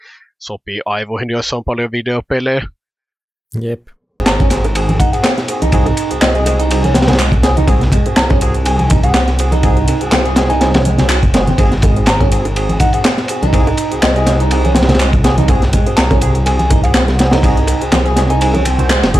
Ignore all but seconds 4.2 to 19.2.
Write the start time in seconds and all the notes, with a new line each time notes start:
Already playing: G#1 C4 F#4 G#4
4.26 A#5, snare, clap, closed hi-hat, ride
4.40 C#4, kick, closed hi-hat, high bongo
4.50 C4 F#4 G#4, snare, closed hi-hat, ride
4.64 closed hi-hat, high bongo
4.75 C4 F#4 G#4, closed hi-hat, ride
4.89 closed hi-hat, high conga
4.99 D#4 F#5, kick, closed hi-hat, ride, high bongo, high conga
5.13 C4 F#4 G#4 F#5, closed hi-hat, ride
5.23 C4, snare, clap, closed hi-hat, ride, high bongo
5.38 snare, closed hi-hat
5.48 C4 F#4 G#4, closed hi-hat, ride
5.62 C2 D#4, closed hi-hat, high bongo, high conga
5.72 C4 F#4 G#4, kick, closed hi-hat, ride
5.86 closed hi-hat, high bongo
5.97 closed hi-hat, ride
6.11 C2 C4 F#4 G#4, closed hi-hat
6.21 C2 C4 D#5, snare, clap, closed hi-hat, ride, high bongo
6.35 G#4 D#5, closed hi-hat
6.46 G#3 C4 F#4 G#4, closed hi-hat, ride, high bongo
6.59 D#4, closed hi-hat
6.70 C4 F#4 G#4, closed hi-hat, ride
6.84 C#4, closed hi-hat, high bongo, high conga
6.94 C4, snare, closed hi-hat, ride, high conga
7.02 snare, ride
7.08 C4 F#4 G#4, snare, closed hi-hat, ride, high bongo, low conga
7.13 snare, ride
7.19 G#3, clap, closed hi-hat, ride
7.32 kick, closed hi-hat
7.43 C4 F#4 G#4, snare, closed hi-hat, ride, high bongo
7.57 D#4, closed hi-hat, high conga, low conga
7.68 G#3 C4 F#4 G#4, kick, closed hi-hat, ride, high bongo
7.81 snare, closed hi-hat
7.92 G#3, kick, closed hi-hat, ride
8.06 C4 F#4 G#4, closed hi-hat, high bongo
8.17 C2 A#5, snare, clap, closed hi-hat, ride
8.30 C#4, kick, closed hi-hat, high bongo
8.41 C4 F#4 G#4, closed hi-hat, ride
8.54 closed hi-hat
8.65 C4 F#4 G#4 G#5, closed hi-hat, ride, high bongo
8.79 G#5, closed hi-hat, high conga
8.90 D#4, kick, closed hi-hat, ride, high bongo, high conga
9.03 C4 F#4 G#4 F#5, closed hi-hat, ride
9.14 C4, snare, clap, closed hi-hat, ride
9.28 snare, closed hi-hat, high bongo
9.39 C4 F#4 G#4, closed hi-hat, ride
9.52 D#4, closed hi-hat, high bongo, high conga
9.63 C4 F#4 G#4, kick, closed hi-hat, ride
9.77 closed hi-hat
9.88 closed hi-hat, ride, high bongo
10.01 C2 C4 F#4 G#4, closed hi-hat
10.12 C2 C4, snare, clap, closed hi-hat, ride, high bongo
10.25 G#4, closed hi-hat
10.36 G#3 C4 F#4 G#4, snare, closed hi-hat, ride
10.50 D#4 G#5, closed hi-hat, high bongo
10.60 C4 F#4 G#4 G#5, snare, closed hi-hat, ride
10.74 C#4, snare, closed hi-hat, ride, high bongo, high conga
10.85 G#3, closed hi-hat, high conga
10.98 F#3 C4 F#4 G#4, snare, closed hi-hat, ride, low conga
11.09 F#3, clap, closed hi-hat, ride, high bongo
11.23 F#1, kick, closed hi-hat
11.34 G#3 C4 F#4 G#4, snare, closed hi-hat, ride, high bongo
11.47 C4, closed hi-hat, high conga, low conga
11.58 G#1 G#3 C4 F#4 G#4, kick, closed hi-hat, ride, high bongo
11.72 snare, closed hi-hat
11.82 G#3, kick, closed hi-hat, ride, high bongo
11.96 C4 F#4 G#4, closed hi-hat
12.06 A#5, snare, clap, closed hi-hat, ride
12.20 C#4, kick, closed hi-hat, high bongo
12.32 C4 F#4 G#4, closed hi-hat, ride
12.45 closed hi-hat, high bongo
12.56 C4 F#4 G#4, closed hi-hat, ride
12.69 closed hi-hat, high conga
12.80 D#4 F#5, kick, closed hi-hat, ride, high bongo, high conga
12.93 C4 F#4 G#4 F#5, closed hi-hat, ride
13.04 C4, snare, clap, closed hi-hat, ride, high bongo
13.18 snare, closed hi-hat
13.28 C4 F#4 G#4, closed hi-hat, ride
13.42 C2 D#4, closed hi-hat, high bongo, high conga
13.53 C4 F#4 G#4, kick, closed hi-hat, ride
13.67 closed hi-hat, high bongo
13.77 closed hi-hat, ride
13.91 C2 C4 F#4 G#4, closed hi-hat
14.02 C2 C4 D#5, snare, clap, closed hi-hat, ride, high bongo
14.15 G#4 D#5, closed hi-hat
14.26 G#3 C4 F#4 G#4, snare, closed hi-hat, ride, high bongo
14.40 D#4, closed hi-hat
14.51 C4 F#4 G#4, closed hi-hat, ride
14.65 C#4, closed hi-hat, high bongo, high conga
14.75 C4, snare, closed hi-hat, ride, high conga
14.82 snare, ride
14.89 C4 F#4 G#4, snare, closed hi-hat, ride, high bongo, low conga
14.95 snare, ride
14.99 G#3, clap, closed hi-hat, ride
15.13 kick, closed hi-hat
15.23 C4 F#4 G#4, snare, closed hi-hat, ride, high bongo
15.38 D#4, closed hi-hat, high conga, low conga
15.48 G#3 C4 F#4 G#4, kick, closed hi-hat, ride, high bongo
15.62 snare, closed hi-hat
15.73 G#3, kick, closed hi-hat, ride
15.86 C4 F#4 G#4, closed hi-hat, high bongo
15.97 C2 A#5, snare, clap, closed hi-hat, ride
16.11 C#4, kick, closed hi-hat, high bongo
16.21 C4 F#4 G#4, closed hi-hat, ride
16.35 closed hi-hat
16.46 C4 F#4 G#4 G#5, closed hi-hat, ride, high bongo
16.59 G#5, closed hi-hat, high conga
16.70 D#4, kick, closed hi-hat, ride, high bongo, high conga
16.83 C4 F#4 G#4 F#5, closed hi-hat, ride
16.94 C4, snare, clap, closed hi-hat, ride
17.08 snare, closed hi-hat, high bongo
17.19 C4 F#4 G#4, snare, closed hi-hat, ride
17.31 D#4, snare, closed hi-hat, ride, high bongo, high conga
17.43 C4 F#4 G#4, kick, closed hi-hat, ride
17.57 closed hi-hat
17.67 closed hi-hat, ride, high bongo
17.81 C2 C4 F#4 G#4, closed hi-hat
17.92 C2 C4, snare, clap, closed hi-hat, ride, high bongo, high conga
18.06 G#4, closed hi-hat
18.16 G#3 C4 F#4 G#4, snare, closed hi-hat, ride
18.30 D#4 G#5, closed hi-hat, high bongo
18.41 C4 F#4 G#4 G#5, closed hi-hat, ride
18.54 C#4, closed hi-hat, high bongo, high conga
18.65 C4, closed hi-hat, ride, high conga
18.78 C4 F#4 C5, closed hi-hat, low conga
18.89 G#3 C4 F#4 C5, snare, clap, closed hi-hat, ride, high bongo
19.03 F#1, snare, closed hi-hat, ride
19.14 C4 F#4 G#4, kick, closed hi-hat, high bongo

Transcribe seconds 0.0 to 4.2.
sopii aivoihin, joissa on paljon videopelejä. Jep.